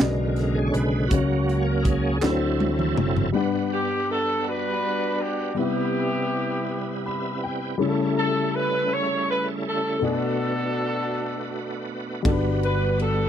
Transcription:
Already playing: tonewheel organ A#4
0.00 fingered electric bass B1, grand piano B2 B3 F#4 G#4 D5, tonewheel organ C#3 D3 G#3, snare
0.36 snare, closed hi-hat
0.55 tonewheel organ G#4
0.67 tonewheel organ C#5
0.74 fingered electric bass B1, tonewheel organ B4, closed hi-hat
1.08 fingered electric bass C#2, tonewheel organ F#3 A#3 C#4 F#4, grand piano G#3, kick, closed hi-hat
1.12 grand piano C#3 C#4 F#4 C#5
1.17 grand piano A#3
1.49 closed hi-hat
1.61 tonewheel organ A#4 C#5
1.83 tonewheel organ G#4, kick, closed hi-hat
2.21 fingered electric bass D2, grand piano D3 A3 D4 F#4 B4, tonewheel organ F#3 C4 E4 A4, snare, clap
2.31 grand piano C5
2.60 high tom
2.79 mid tom
2.97 fingered electric bass F#1, mid tom
3.17 floor tom
3.32 grand piano G2 G3 B3 D4 F#5, tonewheel organ G3 B3 D4 B4 F#5
3.37 grand piano B4
3.73 horn section G4
4.11 horn section A4
4.48 horn section D4 F#4 B4
5.21 horn section G4
5.55 tonewheel organ C3 G3 B3 E4 B4, grand piano C3 G3 B3 E4, horn section B3 E4 G4
5.60 grand piano B4
7.06 tonewheel organ E5, grand piano B5
7.43 tonewheel organ G5, grand piano G5
7.78 grand piano C#3 G3 A3 C#4 E4, tonewheel organ C#3 A4
7.82 tonewheel organ G3 A3 C#4 E4, grand piano G#4
7.89 grand piano A4
8.18 horn section A4
8.55 horn section B4
8.93 horn section C#5
9.30 horn section B4
9.68 horn section A4
9.99 grand piano B2 A3 B3 D4 F#4
10.04 tonewheel organ A3 B3 D4 F#4 B4, horn section D4 F#4 A4, grand piano A4
10.10 grand piano B4
12.23 fingered electric bass G1, grand piano G2 G3 B3 D4 F#4 A4, kick, ride
12.27 tonewheel organ G3 B3 D4 F#4 A4
12.32 grand piano B4, tonewheel organ B4
12.63 horn section B4, ride
12.99 horn section A4, ride

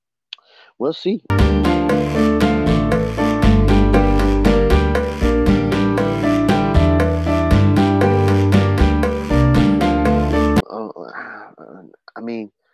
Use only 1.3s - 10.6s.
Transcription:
Already playing: grand piano A#3 A#4 D5
1.38 upright bass D2, steel-string acoustic guitar D3 G3 A#3 D4 G4, cowbell, high conga, short guiro
1.63 grand piano F3 F4 F5, steel-string acoustic guitar A#3 D4 G4, cowbell, short guiro
1.89 steel-string acoustic guitar D3 A3 D4 F4, cowbell, high conga, long guiro
2.15 grand piano A3 A4 D5, steel-string acoustic guitar A3 D4 F4, high conga
2.40 steel-string acoustic guitar D3 A3 D4 F4, grand piano F3 F4 F5, cowbell, high conga, short guiro
2.66 upright bass A1, grand piano A3 A4 D5, low conga, short guiro
2.91 muted steel-string acoustic guitar stroke, cowbell, high conga, low conga, long guiro
3.17 grand piano A3 A4 D5, steel-string acoustic guitar A3 D4 F4, high conga
3.42 upright bass G1, steel-string acoustic guitar D3 A3 D4 F4, cowbell, high conga, short guiro
3.67 grand piano G3 G4 G5, steel-string acoustic guitar A3 D4 F4, cowbell, high conga, short guiro
3.93 steel-string acoustic guitar D3 G3 A#3 D4 G4, grand piano G3 G4 G5, cowbell, high conga, long guiro
4.19 steel-string acoustic guitar A#3 D4 G4, cowbell, high conga
4.44 steel-string acoustic guitar D3 G3 A#3 D4 G4, grand piano A#3 A#4 D5, cowbell, high conga, short guiro
4.70 upright bass D2, grand piano G3 G4 G5, cowbell, high conga, short guiro
4.95 muted steel-string acoustic guitar stroke, cowbell, high conga, long guiro
5.21 upright bass A#1, grand piano A#3 A#4 D5, steel-string acoustic guitar A#3 D4 G4, high conga
5.46 upright bass A1, steel-string acoustic guitar D3 G3 A#3 D4 G4, cowbell, high conga, short guiro
5.71 grand piano G3 G4 G5, steel-string acoustic guitar A#3 D4 G4, cowbell, high conga, short guiro
5.97 steel-string acoustic guitar D3 G3 D4 E4, cowbell, high conga, long guiro
6.22 steel-string acoustic guitar G3 D4 E4, grand piano D4 D5 E5, high conga
6.49 steel-string acoustic guitar D3 G3 D4 E4, grand piano G3 G4 G5, cowbell, high conga, short guiro
6.74 upright bass E2, grand piano D4 D5 E5, low conga, short guiro
7.00 muted steel-string acoustic guitar stroke, cowbell, high conga, long guiro
7.26 steel-string acoustic guitar G3 D4 E4, grand piano D4 D5 E5, high conga
7.50 upright bass G2, steel-string acoustic guitar D3 G3 D4 E4, cowbell, high conga, short guiro
7.76 grand piano G3 G4 G5, steel-string acoustic guitar G3 D4 E4, cowbell, high conga, short guiro
8.01 steel-string acoustic guitar D3 G3 A#3 D4 G4, grand piano G3 G4 G5, cowbell, long guiro
8.27 steel-string acoustic guitar A#3 D4 G4, cowbell, high conga
8.52 steel-string acoustic guitar D3 G3 A#3 D4 G4, grand piano A#3 A#4 D5, cowbell, high conga, short guiro
8.78 upright bass D2, grand piano G3 G4 G5, cowbell, high conga, short guiro
9.03 muted steel-string acoustic guitar stroke, cowbell, high conga, long guiro
9.29 upright bass C2, grand piano A#3 A#4 D5, steel-string acoustic guitar A#3 D4 G4, high conga
9.54 upright bass D2, steel-string acoustic guitar D3 G3 A#3 D4 G4, cowbell, high conga, short guiro
9.80 grand piano F3 F4 F5, steel-string acoustic guitar A#3 D4 G4, cowbell, short guiro
10.05 steel-string acoustic guitar D3 A3 D4 F4, cowbell, high conga, long guiro
10.30 grand piano A3 A4 D5, steel-string acoustic guitar A3 D4 F4, high conga
10.56 steel-string acoustic guitar D3 A3, high conga

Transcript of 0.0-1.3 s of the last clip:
We'll see.